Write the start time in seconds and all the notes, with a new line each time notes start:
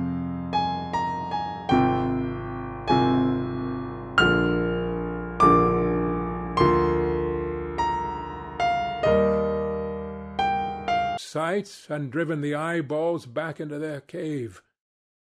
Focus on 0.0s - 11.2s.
Already playing: F2 C3 C4 G#4 F5
0.53 G#5
0.93 A#5
1.31 G#5
1.69 G#1 C3 C4 F4 G5
2.88 G#1 C3 C4 F4 G#5
4.18 A#1 D3 A#3 F4 F6
5.40 A#1 D3 A#3 F4 D6
6.57 D2 F3 A#3 F4 C6
7.78 A#5
8.60 F5
9.03 D#2 G3 A#3 A#4 D#5
10.39 G5
10.88 F5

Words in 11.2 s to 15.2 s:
sight and driven the eyeballs back into their cave.